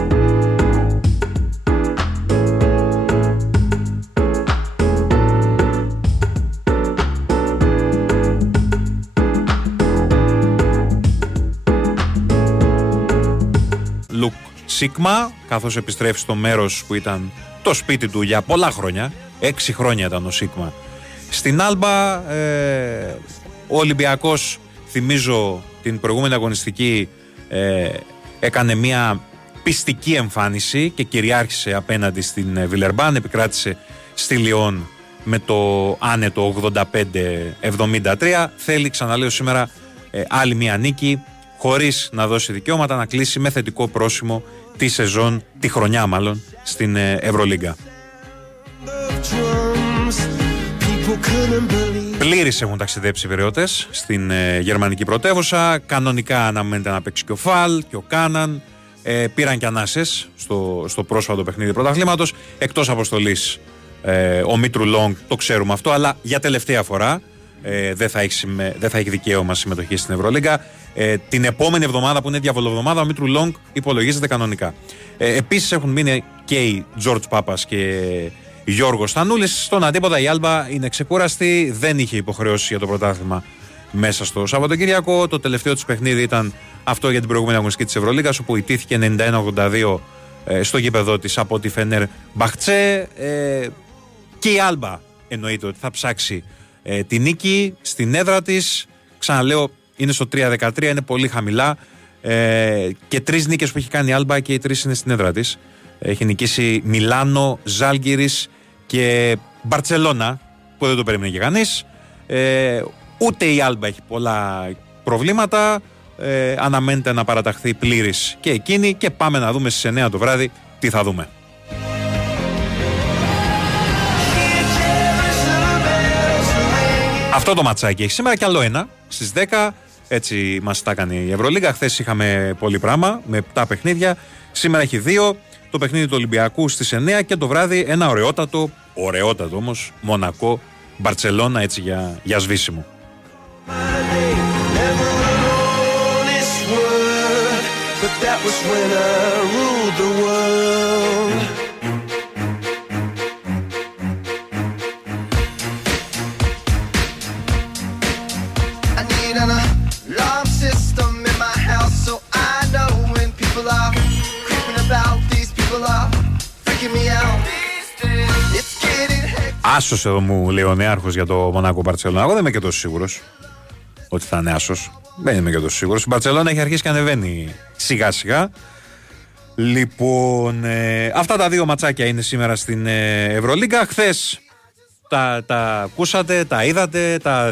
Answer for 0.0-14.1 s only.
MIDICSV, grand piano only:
0, 0, Header, 1, 2, 480
1, 0, Start_track
1, 0, Key_signature, 3, "major"
1, 0, Tempo, 625000
1, 82, Time_signature, 4, 2, 24, 8
1, 10818, End_track
2, 0, Start_track
2, 0, Title_t, "Grand piano"
2, 0, Program_c, 0, 0
2, 80, Note_on_c, 0, 52, 94
2, 82, Note_on_c, 0, 59, 89
2, 83, Note_on_c, 0, 62, 87
2, 85, Note_on_c, 0, 68, 107
2, 422, Note_off_c, 0, 52, 0
2, 422, Note_off_c, 0, 59, 0
2, 423, Note_off_c, 0, 62, 0
2, 424, Note_off_c, 0, 68, 0
2, 453, Note_on_c, 0, 52, 82
2, 454, Note_on_c, 0, 59, 72
2, 456, Note_on_c, 0, 62, 78
2, 458, Note_on_c, 0, 68, 93
2, 593, Note_off_c, 0, 52, 0
2, 594, Note_off_c, 0, 59, 0
2, 595, Note_off_c, 0, 62, 0
2, 596, Note_off_c, 0, 68, 0
2, 1281, Note_on_c, 0, 52, 81
2, 1283, Note_on_c, 0, 59, 71
2, 1284, Note_on_c, 0, 62, 71
2, 1287, Note_on_c, 0, 68, 85
2, 1440, Note_off_c, 0, 52, 0
2, 1441, Note_off_c, 0, 59, 0
2, 1441, Note_off_c, 0, 62, 0
2, 1442, Note_off_c, 0, 68, 0
2, 1760, Note_on_c, 0, 52, 81
2, 1761, Note_on_c, 0, 57, 72
2, 1763, Note_on_c, 0, 61, 76
2, 1765, Note_on_c, 0, 68, 89
2, 1984, Note_off_c, 0, 52, 0
2, 1984, Note_off_c, 0, 57, 0
2, 1985, Note_off_c, 0, 61, 0
2, 1986, Note_off_c, 0, 68, 0
2, 2001, Note_on_c, 0, 52, 94
2, 2001, Note_on_c, 0, 57, 86
2, 2003, Note_on_c, 0, 61, 93
2, 2006, Note_on_c, 0, 68, 106
2, 2342, Note_off_c, 0, 52, 0
2, 2342, Note_off_c, 0, 57, 0
2, 2343, Note_off_c, 0, 61, 0
2, 2344, Note_off_c, 0, 68, 0
2, 2370, Note_on_c, 0, 52, 84
2, 2372, Note_on_c, 0, 57, 78
2, 2373, Note_on_c, 0, 61, 77
2, 2375, Note_on_c, 0, 68, 89
2, 2512, Note_off_c, 0, 52, 0
2, 2513, Note_off_c, 0, 57, 0
2, 2514, Note_off_c, 0, 61, 0
2, 2514, Note_off_c, 0, 68, 0
2, 3198, Note_on_c, 0, 52, 75
2, 3199, Note_on_c, 0, 57, 72
2, 3201, Note_on_c, 0, 61, 71
2, 3203, Note_on_c, 0, 68, 87
2, 3358, Note_off_c, 0, 52, 0
2, 3359, Note_off_c, 0, 57, 0
2, 3360, Note_off_c, 0, 61, 0
2, 3361, Note_off_c, 0, 68, 0
2, 3680, Note_on_c, 0, 52, 79
2, 3682, Note_on_c, 0, 57, 73
2, 3683, Note_on_c, 0, 61, 69
2, 3684, Note_on_c, 0, 68, 86
2, 3839, Note_off_c, 0, 52, 0
2, 3840, Note_off_c, 0, 57, 0
2, 3840, Note_off_c, 0, 61, 0
2, 3841, Note_off_c, 0, 68, 0
2, 3920, Note_on_c, 0, 54, 95
2, 3922, Note_on_c, 0, 59, 90
2, 3924, Note_on_c, 0, 62, 88
2, 3924, Note_on_c, 0, 69, 105
2, 4261, Note_off_c, 0, 54, 0
2, 4262, Note_off_c, 0, 59, 0
2, 4263, Note_off_c, 0, 62, 0
2, 4263, Note_off_c, 0, 69, 0
2, 4293, Note_on_c, 0, 54, 85
2, 4295, Note_on_c, 0, 59, 77
2, 4295, Note_on_c, 0, 62, 76
2, 4297, Note_on_c, 0, 69, 91
2, 4433, Note_off_c, 0, 54, 0
2, 4434, Note_off_c, 0, 59, 0
2, 4435, Note_off_c, 0, 62, 0
2, 4435, Note_off_c, 0, 69, 0
2, 5119, Note_on_c, 0, 54, 75
2, 5120, Note_on_c, 0, 59, 74
2, 5122, Note_on_c, 0, 62, 68
2, 5123, Note_on_c, 0, 69, 83
2, 5279, Note_off_c, 0, 54, 0
2, 5279, Note_off_c, 0, 59, 0
2, 5280, Note_off_c, 0, 62, 0
2, 5281, Note_off_c, 0, 69, 0
2, 5599, Note_on_c, 0, 54, 77
2, 5600, Note_on_c, 0, 59, 75
2, 5601, Note_on_c, 0, 62, 75
2, 5603, Note_on_c, 0, 69, 87
2, 5759, Note_off_c, 0, 54, 0
2, 5759, Note_off_c, 0, 59, 0
2, 5760, Note_off_c, 0, 62, 0
2, 5761, Note_off_c, 0, 69, 0
2, 5839, Note_on_c, 0, 52, 94
2, 5840, Note_on_c, 0, 59, 85
2, 5841, Note_on_c, 0, 62, 90
2, 5844, Note_on_c, 0, 68, 104
2, 6181, Note_off_c, 0, 52, 0
2, 6181, Note_off_c, 0, 59, 0
2, 6182, Note_off_c, 0, 62, 0
2, 6183, Note_off_c, 0, 68, 0
2, 6212, Note_on_c, 0, 52, 81
2, 6214, Note_on_c, 0, 59, 76
2, 6217, Note_on_c, 0, 62, 73
2, 6218, Note_on_c, 0, 68, 90
2, 6353, Note_off_c, 0, 52, 0
2, 6354, Note_off_c, 0, 59, 0
2, 6355, Note_off_c, 0, 62, 0
2, 6356, Note_off_c, 0, 68, 0
2, 7041, Note_on_c, 0, 52, 74
2, 7042, Note_on_c, 0, 59, 70
2, 7043, Note_on_c, 0, 62, 74
2, 7045, Note_on_c, 0, 68, 85
2, 7199, Note_off_c, 0, 52, 0
2, 7200, Note_off_c, 0, 59, 0
2, 7201, Note_off_c, 0, 62, 0
2, 7201, Note_off_c, 0, 68, 0
2, 7520, Note_on_c, 0, 52, 79
2, 7522, Note_on_c, 0, 59, 72
2, 7524, Note_on_c, 0, 62, 71
2, 7526, Note_on_c, 0, 68, 87
2, 7679, Note_off_c, 0, 52, 0
2, 7680, Note_off_c, 0, 59, 0
2, 7681, Note_off_c, 0, 62, 0
2, 7682, Note_off_c, 0, 68, 0
2, 7759, Note_on_c, 0, 52, 91
2, 7761, Note_on_c, 0, 59, 93
2, 7762, Note_on_c, 0, 62, 91
2, 7764, Note_on_c, 0, 68, 104
2, 8101, Note_off_c, 0, 52, 0
2, 8102, Note_off_c, 0, 59, 0
2, 8103, Note_off_c, 0, 62, 0
2, 8103, Note_off_c, 0, 68, 0
2, 8133, Note_on_c, 0, 52, 84
2, 8135, Note_on_c, 0, 59, 74
2, 8136, Note_on_c, 0, 62, 75
2, 8138, Note_on_c, 0, 68, 92
2, 8274, Note_off_c, 0, 52, 0
2, 8274, Note_off_c, 0, 59, 0
2, 8275, Note_off_c, 0, 62, 0
2, 8276, Note_off_c, 0, 68, 0
2, 8960, Note_on_c, 0, 52, 76
2, 8961, Note_on_c, 0, 59, 71
2, 8962, Note_on_c, 0, 62, 71
2, 8964, Note_on_c, 0, 68, 86
2, 9119, Note_off_c, 0, 52, 0
2, 9120, Note_off_c, 0, 59, 0
2, 9120, Note_off_c, 0, 62, 0
2, 9121, Note_off_c, 0, 68, 0
2, 9440, Note_on_c, 0, 52, 79
2, 9442, Note_on_c, 0, 57, 74
2, 9444, Note_on_c, 0, 61, 74
2, 9445, Note_on_c, 0, 68, 90
2, 9664, Note_off_c, 0, 52, 0
2, 9665, Note_off_c, 0, 57, 0
2, 9666, Note_off_c, 0, 61, 0
2, 9666, Note_off_c, 0, 68, 0
2, 9681, Note_on_c, 0, 52, 96
2, 9682, Note_on_c, 0, 57, 88
2, 9683, Note_on_c, 0, 61, 90
2, 9686, Note_on_c, 0, 68, 104
2, 10022, Note_off_c, 0, 52, 0
2, 10022, Note_off_c, 0, 57, 0
2, 10023, Note_off_c, 0, 61, 0
2, 10024, Note_off_c, 0, 68, 0
2, 10055, Note_on_c, 0, 52, 81
2, 10056, Note_on_c, 0, 57, 78
2, 10057, Note_on_c, 0, 61, 80
2, 10059, Note_on_c, 0, 68, 96
2, 10194, Note_off_c, 0, 52, 0
2, 10195, Note_off_c, 0, 57, 0
2, 10195, Note_off_c, 0, 61, 0
2, 10196, Note_off_c, 0, 68, 0
2, 10818, End_track
0, 0, End_of_file